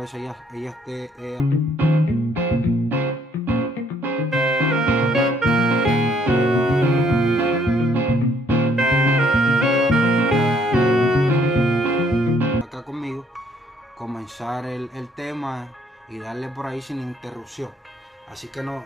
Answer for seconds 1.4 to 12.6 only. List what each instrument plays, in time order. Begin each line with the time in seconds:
Already playing: fingered electric bass C#3
1.52 clean electric guitar D#3
1.68 muted fingered electric bass stroke
1.79 fingered electric bass D#3, clean electric guitar F3 C#4 F4 G#4 C5
2.08 fingered electric bass A#2, clean electric guitar G#3
2.36 clean electric guitar F3 F4 G#4 C5, muted fingered electric bass stroke
2.51 fingered electric bass A#2, clean electric guitar C#3
2.64 fingered electric bass A#2, clean electric guitar F3
2.91 clean electric guitar C#3 C#4 F4 G#4 C5
3.34 clean electric guitar F3
3.47 fingered electric bass A#2, clean electric guitar C#4 F4 G#4 C5
3.77 clean electric guitar A#3
3.90 clean electric guitar F3
4.03 clean electric guitar C#4 G#4 C5
4.18 clean electric guitar D#3
4.32 trombone section C3, clean electric guitar C#3, tenor saxophone C4, alto saxophone C5
4.60 clean electric guitar D#3 C#4 F4 G#4 C5
4.72 trombone section A#2, tenor saxophone A#3, alto saxophone A#4
4.87 fingered electric bass A#2, clean electric guitar C#4 F4 G#4 C5
5.01 clean electric guitar C#3
5.15 clean electric guitar C3 C#4 F4 G#4 C5, trombone section C#3, tenor saxophone C#4, alto saxophone C#5
5.42 trombone section A#2, fingered electric bass A#2, clean electric guitar D#3, alto saxophone A#4
5.46 tenor saxophone A#3
5.57 clean electric guitar F3
5.71 clean electric guitar C#4 F4 G#4 C5
5.85 trombone section G#2, fingered electric bass A#2, clean electric guitar D#3, tenor saxophone G#3, alto saxophone G#4
6.26 trombone section F#2, fingered electric bass A#2, clean electric guitar C#3 C#4 F4 G#4 C5, alto saxophone F#4
6.30 tenor saxophone F#3
6.54 clean electric guitar C3
6.68 clean electric guitar C#3, fingered electric bass C#3
6.82 trombone section F2, clean electric guitar D#3 C#4 F4 G#4 C5, tenor saxophone F3, alto saxophone F4
6.96 clean electric guitar D#3
7.10 fingered electric bass A#2, clean electric guitar C#3
7.38 clean electric guitar C#4 F4 G#4 C5
7.53 clean electric guitar F3
7.67 fingered electric bass A#2
7.80 clean electric guitar D#3
7.94 clean electric guitar C#4 F4 G#4 C5
8.08 fingered electric bass A#2, clean electric guitar C#3
8.22 clean electric guitar C3
8.49 fingered electric bass A#2, clean electric guitar D#3 C#4 F4 G#4 C5
8.78 trombone section C3, tenor saxophone C4, alto saxophone C5
8.91 fingered electric bass C#3
9.06 clean electric guitar C#3 F4 G#4 C5, muted clean electric guitar stroke
9.19 trombone section A#2, tenor saxophone A#3, clean electric guitar F4 G#4 C5, alto saxophone A#4
9.34 fingered electric bass A#2
9.47 clean electric guitar C#3
9.60 clean electric guitar C3 C#4 F4 G#4 C5, trombone section C#3, tenor saxophone C#4, alto saxophone C#5
9.89 trombone section A#2, fingered electric bass A#2, clean electric guitar D#3, tenor saxophone A#3, alto saxophone A#4
10.03 clean electric guitar F3 F4 G#4 C5
10.18 clean electric guitar C#4 G#4 C5
10.31 trombone section G#2, fingered electric bass A#2, clean electric guitar D#3, tenor saxophone G#3, alto saxophone G#4
10.72 trombone section F#2, fingered electric bass A#2, clean electric guitar C#3 C#4 F4 G#4 C5, tenor saxophone F#3, alto saxophone F#4
11.01 clean electric guitar C3
11.15 fingered electric bass C#3, clean electric guitar C#3
11.28 trombone section F2, clean electric guitar D#3 C#4 F4 G#4 C5, tenor saxophone F3, alto saxophone F4
11.42 clean electric guitar D#3 F4 G#4 C5
11.56 fingered electric bass A#2, clean electric guitar C#3
11.84 clean electric guitar C#4 G#4 C5, muted clean electric guitar stroke
11.98 clean electric guitar F3
12.12 fingered electric bass A#2
12.27 clean electric guitar D#3
12.40 clean electric guitar C#4 F4 G#4 C5
12.54 fingered electric bass A#2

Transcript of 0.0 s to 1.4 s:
vez ella, ella esté eh,